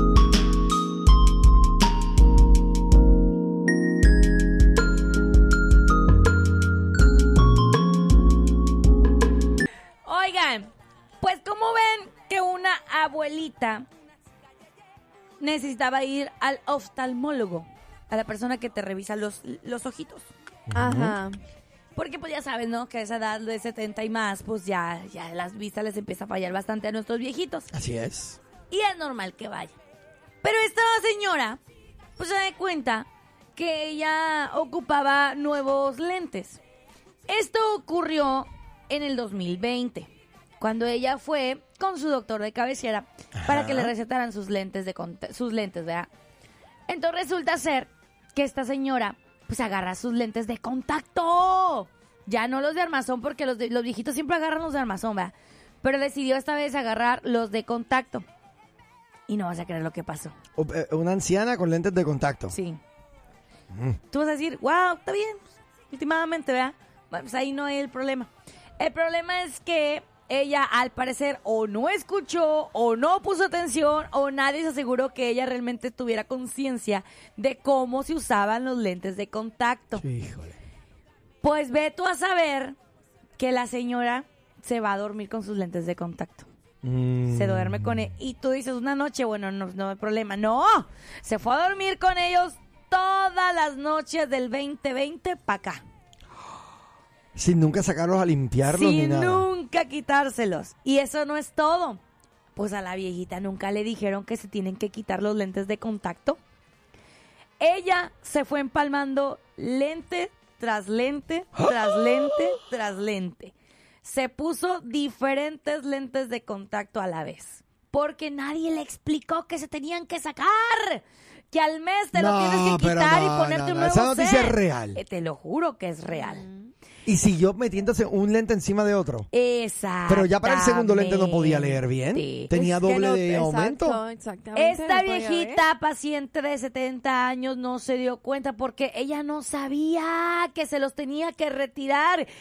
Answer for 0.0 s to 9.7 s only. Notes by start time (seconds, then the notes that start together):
Already playing: F1 F3 A#3 C4 D#4 G#4 D#6
0.16 F1 C#6, kick, snare
0.33 snare, closed hi-hat
0.53 closed hi-hat
0.70 D#6, open hi-hat
1.07 F1 C6, kick, closed hi-hat
1.27 closed hi-hat
1.44 D#1, kick, closed hi-hat
1.64 closed hi-hat
1.81 A#5, snare, closed hi-hat
2.02 closed hi-hat
2.17 F1 F3 A#3 C4 D#4 A#4, kick, closed hi-hat
2.38 kick, closed hi-hat
2.55 closed hi-hat
2.75 closed hi-hat
2.92 F1 F3 A#3 C4 D#4 A#4, kick, closed hi-hat
3.66 F3 A#3 C4 D#4 F4 A#6
4.03 F1 F3 G#3 C4 D#4 G#4 G#6, kick, closed hi-hat
4.23 closed hi-hat
4.40 closed hi-hat
4.60 F1, kick, closed hi-hat
4.77 F6, cross-stick, closed hi-hat
4.97 G#1, closed hi-hat
5.14 F3 G#3 C4 D#4 G#4, closed hi-hat
5.34 F1, kick, closed hi-hat
5.51 F6, closed hi-hat
5.71 F1, kick, closed hi-hat
5.88 F3 G#3 C4 D#4 A#4 D#6, closed hi-hat
6.08 F2, kick, cross-stick
6.25 F6, cross-stick, closed hi-hat
6.45 closed hi-hat
6.62 closed hi-hat
6.95 F#6
6.99 A#1 F3 A#3 C4 C#4 G#4 F6, kick, closed hi-hat
7.19 closed hi-hat
7.36 A#2 C#6, kick, closed hi-hat
7.56 C6, closed hi-hat
7.73 F3 C#6, cross-stick, closed hi-hat
7.94 closed hi-hat
8.10 A#1 F3 A#3 C4 C#4 F4, kick, closed hi-hat
8.30 closed hi-hat
8.47 closed hi-hat
8.67 closed hi-hat
8.84 A#1 F3 A#3 C4 C#4 G#4, kick, closed hi-hat
9.05 cross-stick
9.21 cross-stick, closed hi-hat
9.41 closed hi-hat
9.58 E3 A#3 C4 D4 G4 A6, closed hi-hat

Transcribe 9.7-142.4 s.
Oigan, pues como ven que una abuelita necesitaba ir al oftalmólogo, a la persona que te revisa los, los ojitos. Ajá. Porque pues ya sabes, ¿no? Que a esa edad de 70 y más, pues ya, ya las vistas les empieza a fallar bastante a nuestros viejitos. Así es. Y es normal que vaya. Pero esta señora, pues se da cuenta que ella ocupaba nuevos lentes. Esto ocurrió en el 2020, cuando ella fue con su doctor de cabecera para que le recetaran sus lentes de sus lentes, ¿verdad? Entonces resulta ser que esta señora pues agarra sus lentes de contacto. Ya no los de armazón porque los, de- los viejitos siempre agarran los de armazón, ¿verdad? Pero decidió esta vez agarrar los de contacto. Y no vas a creer lo que pasó. Eh, Una anciana con lentes de contacto. Sí. Tú vas a decir, wow, está bien, pues, últimamente, ¿verdad? Bueno, pues ahí no hay el problema. El problema es que ella, al parecer, o no escuchó, o no puso atención, o nadie se aseguró que ella realmente tuviera conciencia de cómo se usaban los lentes de contacto. Híjole. Pues ve tú a saber que la señora se va a dormir con sus lentes de contacto. Mm. Se duerme con él. Y tú dices, una noche, bueno, no, no hay problema. No, se fue a dormir con ellos todas las noches del 2020 para acá. Sin nunca sacarlos a limpiarlos ni Sin nada. nunca quitárselos. Y eso no es todo. Pues a la viejita nunca le dijeron que se tienen que quitar los lentes de contacto. Ella se fue empalmando lente tras lente, tras lente, tras lente. Se puso diferentes lentes de contacto a la vez. Porque nadie le explicó que se tenían que sacar. Que al mes te lo tienes que quitar no, y ponerte no, un nuevo esa noticia set. es real. Eh, te lo juro que es real. Y siguió metiéndose un lente encima de otro. Exacto. Pero ya para el segundo lente no podía leer bien. Tenía Es que doble no- de exacto, aumento. Exactamente. Esta no viejita paciente de 70 años no se dio cuenta porque ella no sabía que se los tenía que retirar.